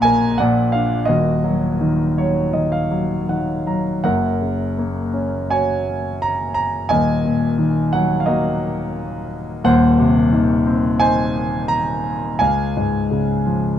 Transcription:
grand piano
Already playing: A#1 A#2 F#5 A#5
0.02 A#4 G#5
0.38 A#1 A#2 D5 F#5
0.72 D4 F5
1.05 D#1 D#2 F#4 D#5
1.44 F#3
1.81 D#3
2.18 F#3 C#5
2.53 D#3 D#5
2.72 F5
2.91 F#3
3.29 D#3 F#5
3.67 F#3 A#5
4.04 F#1 F#2 A#4 F#5
4.42 C#3
4.78 A#3
5.14 C#4
5.50 F#4 C#5 G#5
6.22 A#5
6.54 A#5
6.89 D#1 D#2 D#5 G#5
7.25 A#2
7.59 D#3
7.93 F#3 F#5
8.20 F5
8.26 A#3 F#4 D#5
9.64 D#1 D#2 C5 F#5
9.99 C3
10.33 D#3
10.67 C4
11.00 D#4 C5 G#5
11.68 A#5
12.39 C#2 F5 G#5
12.77 G#2
13.11 C#3
13.46 F3

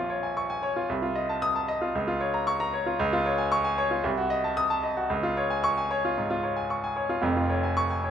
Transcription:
grand piano
Already playing: A#1 A#2 F3 F4 C#5 G#5 C#6
0.10 C#5
0.23 G#5
0.37 C#6
0.50 G#5
0.63 C#5
0.76 F4
0.89 C2
1.02 F4
1.16 D#5
1.29 A5
1.42 D#6
1.56 A5
1.68 D#5
1.81 F4
1.95 C#2
2.08 F4
2.21 C#5
2.34 A#5
2.47 C#6
2.60 A#5
2.74 C#5
2.86 F4
2.99 C#2
3.13 F4
3.26 C#5
3.38 G#5
3.52 C#6
3.64 G#5
3.78 C#5
3.91 F4
4.04 C2
4.18 F#4
4.30 D#5
4.44 A5
4.57 D#6
4.70 A5
4.83 D#5
4.97 F#4
5.10 C#2
5.23 F4
5.37 C#5
5.50 G#5
5.64 C#6
5.78 G#5
5.91 C#5
6.05 F4
6.18 G#2
6.30 F4
6.43 C#5
6.56 G#5
6.70 C#6
6.84 G#5
6.96 C#5
7.09 F4
7.22 F1 F2
7.37 F4
7.49 C#5
7.63 G#5
7.77 C#6
7.90 G#5
8.04 C#5

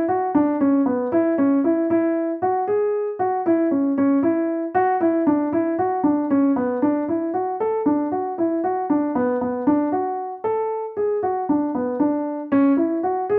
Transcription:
grand piano
0.08 F#4
0.35 D4
0.60 C#4
0.86 B3
1.12 E4
1.38 C#4
1.64 E4
1.90 E4
2.42 F#4
2.68 G#4
3.19 F#4
3.46 E4
3.71 C#4
3.98 C#4
4.23 E4
4.75 F#4
5.01 E4
5.27 D4
5.53 E4
5.79 F#4
6.04 D4
6.30 C#4
6.56 B3
6.82 D4
7.08 E4
7.34 F#4
7.60 A4
7.86 D4
8.12 F#4
8.38 E4
8.64 F#4
8.90 D4
9.15 B3
9.41 B3
9.67 D4
9.92 F#4
10.44 A4
10.97 G#4
11.23 F#4
11.49 D4
11.75 B3
12.00 D4
12.52 C#4
12.77 E4
13.03 F#4
13.30 G#4

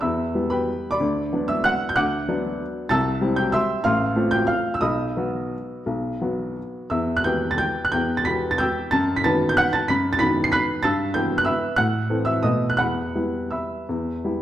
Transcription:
upright piano
0.01 E2 E5 B5 E6
0.35 E3 G3 B3
0.50 B4 G5 B5
0.91 D5 B5 D6
1.00 D2
1.33 F#3 B3 D4
1.48 E5 E6
1.64 F#5 F#6
1.89 G6
1.96 D2 F#5 D6 F#6
2.28 F#3 B3 D4
2.89 C2 A5 E6 A6
3.21 G3 C4 E4
3.36 G5 G6
3.52 E5 C6 E6
3.84 A1 F5 C6 F6
4.16 A3 C4 F4
4.31 G5 G6
4.47 F5 F6
4.74 E6
4.81 B1 D#5 B5 D#6
5.17 F#3 B3 F#4
5.86 B1
6.21 F#3 B3 F#4
6.90 E2 E5 E6
7.17 F#6
7.24 E3 B3 G4 G5 G6
7.51 A6
7.58 G5 G6
7.85 F#6
7.92 E2 G5 G6
8.17 A6
8.25 E3 B3 G4 B5 B6
8.51 A6
8.58 G5 E6 G6
8.91 F#2 A5 A6
9.16 B6
9.24 D#3 B3 B4 A5 A6
9.49 G6
9.57 F#5 F#6
9.73 A5 A6
9.88 F#2 B5 B6
10.13 A6
10.19 D#3 B3 B4 B5 B6
10.44 C7
10.52 B5 F#6 B6
10.83 G2 A5 E6 A6
11.14 E3 B3 B4 G5 G6
11.38 F#6
11.45 E5 B5 E6
11.76 A2 F#5 F#6
12.10 E3 C4 A4
12.25 E5 E6
12.43 B2 A3 B3 F#4 D#5 D#6
12.70 F#6
12.77 E2 F#5 B5 F#6
13.15 G3 B3 E4
13.51 E5 B5 E6
13.89 E2
14.24 G3 B3 E4

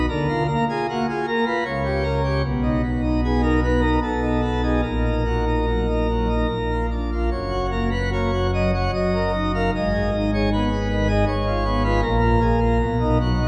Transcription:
pipe organ
0.09 D2 D3 A#4
0.28 F4
0.47 A#3 A#4
0.69 F4 G#4
0.89 A#3 F#4
1.08 F4 G#4
1.27 A#3 A#4
1.46 F4 B4
1.65 C#2 C#3 C#5
1.85 G4
2.04 A#4
2.24 G4
2.43 B1 B2
2.63 D#4
2.83 B3
3.02 D#4
3.24 B3 G#4
3.43 D#4 A#4
3.64 B3 B4
3.81 D#4 A#4
4.02 B1 B2 A4
4.22 D#4
4.41 B3
4.62 D#4 G#4
4.82 A#1 A#2 A#4
5.04 D#4
5.25 F#4
5.47 D#4
5.68 F#3
5.88 D#4
6.10 F#3
6.29 D#4
6.48 A#1 A#2
6.71 F4
6.91 D4
7.12 F4
7.31 F#1 F#2 C#5
7.51 F#4
7.71 A#3 A#4
7.91 F#4 B4
8.12 A#3 C#5
8.33 F#4
8.54 F#3 D#5
8.74 F#4 C#5
8.93 F#1 F#2 D#5
9.14 A#4
9.34 D#4
9.54 A#4 F5
9.74 G#1 G#2 D#5
9.94 G#4
10.14 D#4
10.34 G#4 C#5
10.53 B3 B4
10.71 G#4
10.91 D#3
11.08 G#4 D#5
11.27 G#1 G#2 C#5
11.47 F4
11.65 B3
11.83 F4 B4
12.02 A#1 A#2 A#4
12.21 F4
12.41 G#4
12.60 F4
12.80 B1 B2
13.00 D#4
13.21 F#3 F#4
13.42 D#4

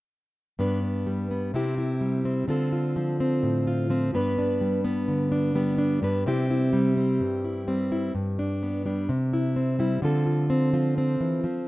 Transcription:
steel-string acoustic guitar
0.59 G2 B3 D4 B4
0.84 D4
1.07 G3
1.31 B3
1.54 C3 C4 E4 G4
1.78 E4
2.01 G3
2.25 C4
2.48 D3 C4 F4 A4
2.72 F4
2.96 F3
3.20 C4
3.43 A2
3.67 F4
3.90 F3 C4
4.14 G2 B3 D4 B4
4.38 D4
4.61 G3
4.85 B3
5.08 D3
5.32 D4
5.55 G3 B3
5.78 D4
6.02 G2 B3 D4 B4
6.26 C3 C4 E4 G4
6.50 E4
6.73 G3
6.97 C4
7.20 G2
7.44 E4
7.67 G3 C4
7.92 E4
8.15 G2
8.39 D4
8.63 B3
8.85 G3 D4
9.09 C3
9.33 E4
9.56 C4
9.79 G3 E4
10.02 D3 F3 C4 F4 A4
10.26 F4
10.50 C4
10.73 F3 F4
10.98 C4
11.21 E3
11.44 F3

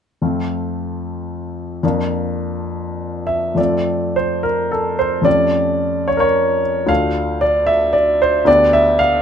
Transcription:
grand piano
0.22 F2 A3 C4 F4
1.83 F2 A#3 D4 F4
3.27 E5
3.55 F2 A3 C4 F4 D5
4.16 C5
4.43 A#4
4.71 A4
4.99 C5
5.22 F2 A3 C#4 G4 D5
6.08 C#5
6.17 A#4 C#5
6.86 D2 A3 D4 F4 F5
7.41 D5
7.67 E5
7.93 D5
8.22 C5
8.45 D2 B3 D4 G4 D5
8.73 E5
8.99 F5

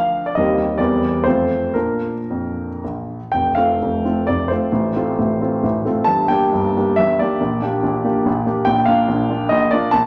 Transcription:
grand piano
Already playing: F3 D4 A#4 F5
0.26 D5
0.35 D#2 G3 C4 A#4 D#5
0.78 E2 G3 C4 A#4 D5
1.24 F2 A3 C4 F4 C5
1.74 A#2 D4 F4 A#4
2.30 F2
2.84 A#1
3.32 F1 F2 G5
3.55 A3 C4 F4 F5
3.82 F1 F2
4.05 A3 C4 F4
4.27 F1 F2 D5
4.48 A3 C4 F4 C5
4.72 A1 A2
4.96 A3 C4 F4
5.19 A1 A2
5.41 A3 C4 F4
5.63 A1 A2
5.85 A3 C4 F4
6.04 G1 G2 A5
6.28 A#3 D4 G4 G5
6.53 G1 G2
6.77 A#3 D4 G4
6.96 G1 G2 E5
7.19 A#3 D4 G4 D5
7.41 A#1 A#2
7.62 A#3 D4 G4
7.83 A#1 A#2
8.04 A#3 D4 G4
8.26 A#1 A#2
8.46 A#3 D4 G4
8.65 A#1 A#2 G5
8.86 A#3 D4 F4 F5
9.08 A#1 A#2
9.30 A#3 D4 F4
9.49 A#1 A#2 D#5
9.71 A#3 D4 F4 D5
9.91 A#1 A#2 A5

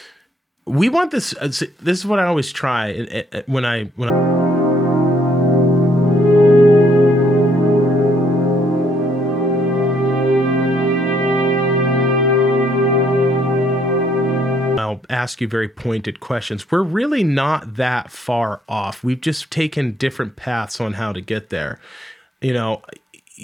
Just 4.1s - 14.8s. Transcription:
ambient pad
Already playing: C3 F3 A#3 D#4 G4
5.71 G#4
8.38 G4
10.94 C3

